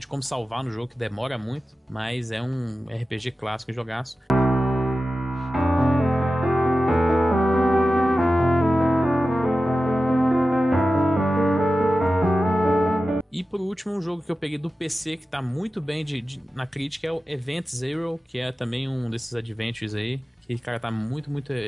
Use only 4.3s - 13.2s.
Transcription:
Already playing: C2 G3 C4 E4 G4
5.54 F2 D4
5.78 C3
6.00 A3 C4
6.22 C4
6.43 F4 G4
6.65 C4
6.88 E2 A4
7.09 E3
7.31 G3 G4
7.53 C4
7.74 G4
7.96 C4
8.18 F2 F4
8.39 C3
8.61 A3 E4
8.80 C4
9.02 D4 F4
9.24 A#3 C4
9.44 A3 C4
9.66 C3
9.86 A3
10.09 C4
10.31 F4
10.52 C4
10.72 G2 E4
10.95 D3
11.17 G3 D4
11.37 A#3
11.58 D4 A4
11.80 A#3
12.01 F#2 A#4
12.22 F#3 G4
12.43 A3 A4
12.65 D4
12.86 A3
13.08 D4

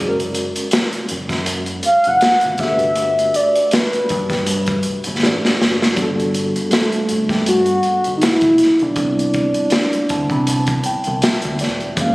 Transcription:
Already playing: F#1 G#3 C#4
0.00 F#4 G#4
0.08 A#4
0.20 closed hi-hat
0.34 closed hi-hat
0.56 closed hi-hat
0.71 snare, closed hi-hat
0.93 closed hi-hat
1.09 F#1, closed hi-hat
1.29 F#2, kick, snare, closed hi-hat
1.46 closed hi-hat
1.66 closed hi-hat
1.83 F5, muted picked electric bass stroke, closed hi-hat
2.04 F#1 F#5, closed hi-hat
2.21 muted picked electric bass stroke, snare, closed hi-hat
2.41 G#1, closed hi-hat
2.58 G1 A3 D4 F#4 E5, kick, snare, closed hi-hat
2.63 G4 A4
2.71 B4
2.79 closed hi-hat
2.96 closed hi-hat
3.19 closed hi-hat
3.34 D5, closed hi-hat
3.55 closed hi-hat
3.71 B4, snare, closed hi-hat
3.93 closed hi-hat
4.09 G2, kick, closed hi-hat
4.30 G2, kick, snare, closed hi-hat
4.46 closed hi-hat
4.66 kick, closed hi-hat
4.83 muted picked electric bass stroke, closed hi-hat
5.04 G1, closed hi-hat
5.23 A1 A3 D4 F#4 G4 D5, snare
5.45 snare
5.61 F#1, snare
5.82 snare
5.96 G1 G3 B3 D4, kick, closed hi-hat
6.01 F#4 A4
6.20 closed hi-hat
6.34 closed hi-hat
6.56 closed hi-hat
6.68 G#3, closed hi-hat
6.73 A3, snare
6.92 closed hi-hat
7.09 G1, closed hi-hat
7.29 G2, kick, snare, closed hi-hat
7.46 F#4, closed hi-hat
7.66 closed hi-hat
7.83 muted picked electric bass stroke, closed hi-hat
8.04 G1, closed hi-hat
8.17 D#4
8.21 E4, muted picked electric bass stroke, snare, closed hi-hat
8.41 B1, kick, closed hi-hat
8.58 snare, closed hi-hat
8.79 B1 D4, closed hi-hat
8.96 C2 G3 B3 C4, kick, closed hi-hat
9.00 D4 E4
9.19 closed hi-hat
9.34 kick, closed hi-hat
9.54 closed hi-hat
9.70 snare, closed hi-hat
9.93 closed hi-hat
10.09 D2 A5, kick, closed hi-hat
10.30 C3 B5, kick, closed hi-hat
10.47 A5, closed hi-hat
10.67 kick, closed hi-hat
10.84 G5, muted picked electric bass stroke, closed hi-hat
11.04 C2, closed hi-hat
11.22 E5, snare, closed hi-hat
11.42 D2, closed hi-hat
11.59 E1 D5, snare, closed hi-hat
11.80 closed hi-hat
11.95 F#1 F#3 G#3 A#3, kick, closed hi-hat
12.00 C#4 F5

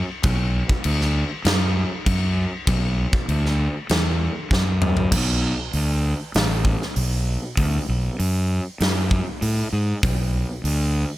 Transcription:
0.23 B1, kick, crash
0.69 kick
0.84 D2, crash
1.01 snare
1.45 F#2, snare, crash
2.06 F#2, kick, crash
2.67 B1, kick, crash
3.13 kick
3.28 D2, crash
3.46 snare
3.89 E2, snare, crash
4.51 F#2, kick, snare
4.82 mid tom
4.97 floor tom
5.12 B1, kick, crash
5.73 D2, open hi-hat
6.34 A1, snare, open hi-hat
6.65 kick
6.82 snare
6.96 B1, open hi-hat
7.57 D2, kick, open hi-hat
7.88 B1
8.19 F#2, open hi-hat
8.80 F#2, snare, open hi-hat
9.11 kick
9.42 A2, open hi-hat
9.72 G#2
10.03 B1, kick, open hi-hat
10.64 D2, open hi-hat

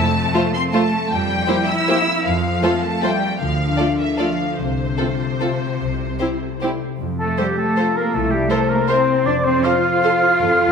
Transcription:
Already playing: F2 F3 A3
0.00 A5
0.15 C4
0.31 A3 F4 A4 C5
0.54 C4 A#4 C6
0.72 A3 F4 A4 C5 A5
0.93 C4
1.11 F2 F3 G3 G5
1.29 C4
1.48 A#3 E4 G4 A#4 C5
1.68 E4 C5 E6
1.87 A#3 E4 G4 A#4 C5
2.07 C4
2.25 F2 F3 F5
2.43 C4
2.61 A3 F4 A4 C5
2.82 A3 A#4 A5
3.02 G3 A3 F4 A4 C5 G5
3.21 C4
3.40 D2 D3 F3 F5
3.59 D4
3.77 A3 F4 A4 D5
3.99 E3 A#4 E5
4.17 F3 A3 F4 A4 D5 F5
4.40 D4
4.58 C2 C3 C5
4.78 A3
4.98 A3 C4 F4 A4
5.21 G4
5.40 A3 C4 F4 A4
5.61 A3
5.80 C2 C3
6.00 G3
6.18 G3 C4 E4 G4 C5
6.40 A4
6.61 G3 C4 E4 G4 C5
6.82 G3
7.00 F2 F3
7.19 A3 C4 A4 A5
7.37 G3 G4 A4 C5 F5 G5
7.58 A3 A4 C5 A5
7.76 F4 A4 C5 F5
7.95 A#3 C4 A#4 A#5
8.13 C2 C3 A3 E4 A4 A5
8.31 G3 A#3 G4 G5
8.49 A3 E4 A4 A#4 C5 E5 A5
8.68 A#3 A#4 A#5
8.88 C4 E4 A#4 C5 E5 C6
9.07 A#3
9.25 F2 F3 D4 D5 D6
9.44 C4 C5 C6
9.64 F4 A4 C5 F5 F6
9.85 C5
10.04 A4 C5 F5
10.40 F2 F3 A4
10.60 A3

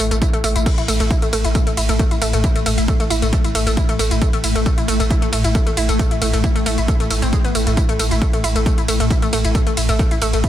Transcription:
Already playing: A2 A3
0.00 A1
0.11 A1 A3, closed hi-hat, tambourine
0.22 E4, kick, closed hi-hat, tambourine
0.33 A1 A3, closed hi-hat, tambourine
0.44 A1 A3, open hi-hat, tambourine
0.56 A1 E4, closed hi-hat, tambourine
0.66 A2 A3, kick, closed hi-hat, crash, tambourine
0.78 A1 E4, closed hi-hat, tambourine
0.88 A1 A3, open hi-hat, ride, tambourine
1.00 A1 A3, closed hi-hat, tambourine
1.11 E4, kick, closed hi-hat, tambourine
1.22 A1 A3, closed hi-hat, tambourine
1.33 A1 A3, open hi-hat, ride, tambourine
1.45 A1 E4, closed hi-hat, tambourine
1.55 A3, kick, closed hi-hat, tambourine
1.67 A1 A3, closed hi-hat, tambourine
1.77 A1 E4, open hi-hat, ride, tambourine
1.89 A1 A3, closed hi-hat, tambourine
1.99 A3, kick, closed hi-hat, tambourine
2.11 A1 E4, closed hi-hat, tambourine
2.22 A1 A3, open hi-hat, ride, tambourine
2.33 A1 A3, closed hi-hat, tambourine
2.44 E4, kick, closed hi-hat, tambourine
2.56 A1 A3, closed hi-hat, tambourine
2.66 A1 A3, open hi-hat, ride, tambourine
2.78 A1 E4, closed hi-hat, tambourine
2.88 A3, kick, closed hi-hat, tambourine
3.00 A1 A3, closed hi-hat, tambourine
3.10 A1 E4, open hi-hat, ride, tambourine
3.22 A1 A3, closed hi-hat, tambourine
3.33 A3, kick, closed hi-hat, tambourine
3.44 A1 E4, closed hi-hat, tambourine
3.55 A1 A3, open hi-hat, ride, tambourine
3.67 A1 A3, closed hi-hat, tambourine
3.77 E4, kick, closed hi-hat, tambourine
3.89 A1 A3, closed hi-hat, tambourine
3.99 A1 A3, open hi-hat, ride, tambourine
4.11 A1 E4, closed hi-hat, tambourine
4.21 A3, kick, closed hi-hat, tambourine
4.33 A1 A3, closed hi-hat, tambourine
4.44 A1 E4, open hi-hat, ride, tambourine
4.55 A1 A3, closed hi-hat, tambourine
4.66 A3, kick, closed hi-hat, tambourine
4.78 A1 E4, closed hi-hat, tambourine
4.88 A1 A3, open hi-hat, ride, tambourine
5.00 A1 A3, closed hi-hat, tambourine
5.10 E4, kick, closed hi-hat, tambourine
5.22 A1 A3, closed hi-hat, tambourine
5.32 A1 A3, open hi-hat, ride, tambourine
5.44 A1 E4, closed hi-hat, tambourine
5.55 A3, kick, closed hi-hat, tambourine
5.67 A1 A3, closed hi-hat, tambourine
5.77 A1 E4, open hi-hat, ride, tambourine
5.89 A1 A3, closed hi-hat, tambourine
5.99 A3, kick, closed hi-hat, tambourine
6.11 A1 E4, closed hi-hat, tambourine
6.22 A1 A3, open hi-hat, ride, tambourine
6.33 A1 A3, closed hi-hat, tambourine
6.44 E4, kick, closed hi-hat, tambourine
6.55 A1 A3, closed hi-hat, tambourine
6.66 A1 A3, open hi-hat, ride, tambourine
6.78 A1 E4, closed hi-hat, tambourine
6.88 A3, kick, closed hi-hat, tambourine
7.00 A1 A3, closed hi-hat, tambourine
7.10 A1 A3, open hi-hat, ride, tambourine
7.22 A1 C4, closed hi-hat, tambourine
7.33 G#3, kick, closed hi-hat, tambourine
7.44 A1 B3, closed hi-hat, tambourine
7.55 A1 A3, open hi-hat, ride, tambourine
7.67 A1 A3, closed hi-hat, tambourine
7.77 E4, kick, closed hi-hat, tambourine
7.89 A1 A3, closed hi-hat, tambourine
7.99 A1 A3, open hi-hat, ride, tambourine
8.11 A1 E4, closed hi-hat, tambourine
8.22 A3, kick, closed hi-hat, tambourine
8.33 A1 A3, closed hi-hat, tambourine
8.44 A1 E4, open hi-hat, ride, tambourine
8.56 A1 A3, closed hi-hat, tambourine
8.66 A3, kick, closed hi-hat, tambourine
8.78 A1 E4, closed hi-hat, tambourine
8.88 A1 A3, open hi-hat, ride, tambourine
9.00 A1 A3, closed hi-hat, tambourine
9.10 E4, kick, closed hi-hat, tambourine
9.22 A1 A3, closed hi-hat, tambourine
9.33 A1 A3, open hi-hat, ride, tambourine
9.45 A1 E4, closed hi-hat, tambourine
9.55 A3, kick, closed hi-hat, tambourine
9.67 A1 A3, closed hi-hat, tambourine
9.77 A1 E4, open hi-hat, ride, tambourine
9.89 A1 A3, closed hi-hat, tambourine
9.99 A3, kick, closed hi-hat, tambourine
10.11 A1 E4, closed hi-hat, tambourine
10.22 A1 A3, open hi-hat, ride, tambourine
10.33 A1 A3, closed hi-hat, tambourine
10.44 E4, kick, closed hi-hat, tambourine

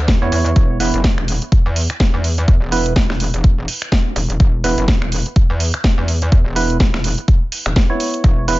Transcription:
Already playing: D2
0.08 kick, snare, closed hi-hat
0.22 E2 B3 E4 C#5
0.32 E2, open hi-hat
0.46 closed hi-hat
0.56 E1, kick, closed hi-hat
0.80 B3 E4 B4, open hi-hat
0.94 F#1, closed hi-hat
1.04 kick, snare, closed hi-hat
1.18 E1, finger snap
1.28 open hi-hat
1.42 closed hi-hat
1.52 kick, closed hi-hat
1.66 E2
1.76 open hi-hat
1.90 finger snap, closed hi-hat
2.00 kick, snare, closed hi-hat
2.14 E2
2.24 open hi-hat
2.38 closed hi-hat
2.48 E2, kick, closed hi-hat
2.62 E1
2.72 B3 E4 B4, open hi-hat
2.86 closed hi-hat
2.96 kick, snare, closed hi-hat
3.10 E1, finger snap, snare
3.20 open hi-hat
3.34 E1, closed hi-hat
3.44 kick, closed hi-hat
3.68 open hi-hat
3.82 finger snap, closed hi-hat
3.92 kick, snare, closed hi-hat
4.16 E1, open hi-hat
4.30 E1, closed hi-hat
4.40 E1, kick, closed hi-hat
4.64 B3 E4 B4, open hi-hat
4.78 F#1, closed hi-hat
4.88 kick, snare, closed hi-hat
5.02 E1, finger snap
5.12 open hi-hat
5.26 closed hi-hat
5.36 kick, closed hi-hat
5.50 E2
5.60 open hi-hat
5.74 finger snap, closed hi-hat
5.84 kick, snare, closed hi-hat
5.98 E2
6.08 open hi-hat
6.22 closed hi-hat
6.32 E2, kick, closed hi-hat
6.46 E1
6.56 B3 E4 B4, open hi-hat
6.70 closed hi-hat
6.80 kick, snare, closed hi-hat
6.94 E1, finger snap, snare
7.04 open hi-hat
7.18 closed hi-hat
7.28 kick, closed hi-hat
7.52 open hi-hat
7.66 E1, finger snap, closed hi-hat
7.76 kick, snare, closed hi-hat
7.90 B3 E4 C#5
8.00 open hi-hat
8.14 closed hi-hat
8.24 E1, kick, closed hi-hat
8.48 B3 E4 B4, open hi-hat

